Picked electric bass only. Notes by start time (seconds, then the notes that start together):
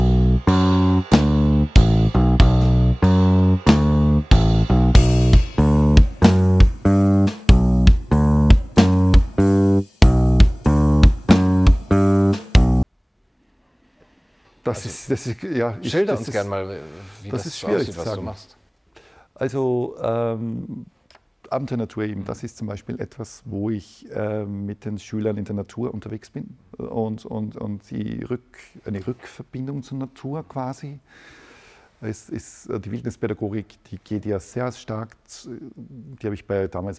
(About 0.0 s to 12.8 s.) Already playing: B1
0.47 F#2
1.12 D2
1.76 A1
2.14 B1
2.40 B1
3.02 F#2
3.66 D2
4.32 A1
4.70 B1
4.94 B1
5.58 D2
6.22 F#2
6.85 G2
7.49 B1
8.11 D2
8.77 F#2
9.38 G2
10.02 B1
10.66 D2
11.29 F#2
11.91 G2
12.55 B1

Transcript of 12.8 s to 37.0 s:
das, ist, das ist, ja, ich- Schilder das uns gerne mal, wie das das, ist schwierig aussieht, was du sagen. machst. Also ähm, Abenteuer Natur eben, das ist zum Beispiel etwas, wo ich ähm, mit den Schülern in der Natur unterwegs bin und, und, und die Rück, eine Rückverbindung zur Natur quasi. Es ist, äh, die Wildnispädagogik, die geht ja sehr stark, die habe ich bei, damals